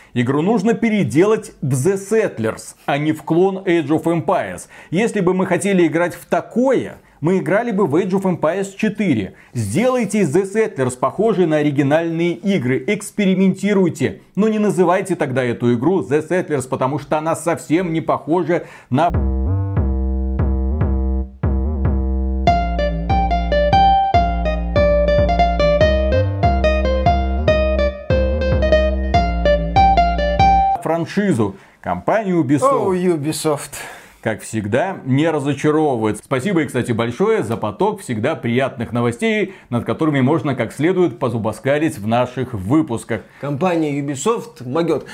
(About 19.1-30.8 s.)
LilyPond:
<<
  \new Staff \with { instrumentName = "Nylon-string guitar" } { \time 4/4 \key ees \lydian \tempo 4 = 144 r1 | r1 | f''8. d''16 r8 g''8 f''8 d''8 g''4 | f''8. ees''16 r8 d''8. d''8 f''16 f''8 d''8 |
ees''8. c''16 r8 f''8 ees''8 c''8 f''4 | ees''8. d''16 r8 c''8. c''8 ees''16 ees''8 r8 | f''8. d''16 r8 g''8 f''8 d''8 g''4 | }
  \new Staff \with { instrumentName = "808-style bass" } { \clef bass \time 4/4 \key ees \lydian c,8. g,8. c,4. c,8. ees,16 | c,4 r8 c,8 ees,16 c,16 c,4. | bes,,4 a,,16 bes,,16 bes,,4. bes,,8 r8 | bes,,4. bes,,4 bes,,4 a,,16 bes,,16 |
c,8. g,8. c,4. c,8. ees,16 | c,4 r8 c,8 ees,16 c,16 c,4. | bes,,4 a,,16 bes,,16 bes,,4. bes,,8 r8 | }
>>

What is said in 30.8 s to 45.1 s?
франшизу. Компания Ubisoft. О, Ubisoft как всегда, не разочаровывает. Спасибо и, кстати, большое за поток всегда приятных новостей, над которыми можно как следует позубоскалить в наших выпусках. Компания Ubisoft могет.